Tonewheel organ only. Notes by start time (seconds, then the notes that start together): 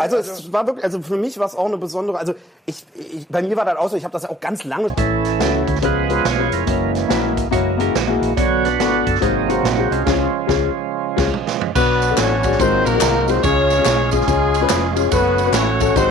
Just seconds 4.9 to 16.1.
4.97 E3 A3 C#4 E4 A4
5.84 F3 G#3 B3 F4 G#4 B4
6.25 C#5
6.53 C#4 E4 A#4
6.67 E3 G#3 A#3
7.52 E3 G#3 A#3
8.36 D3 F#3 B3 F#4 C#5
8.65 D4 F#4 B4
9.07 A4
9.22 C3 F#3 A#3 C4 D#4 G#4
9.49 C4 D#4 F#4
9.91 G#3 C#4 F4
10.05 C#3 F3 G#3
11.75 F#3 B3 D4
12.60 D#3 G#3 A#3 C4
13.45 G#3 C#4 F4
15.11 A3 C#4 F#4
15.97 D#3 F#3 G#3 C4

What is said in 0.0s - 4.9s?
also, es war wirklich, also für mich war es auch eine besondere, also ich, ich bei mir war das auch so, ich habe das ja auch ganz lange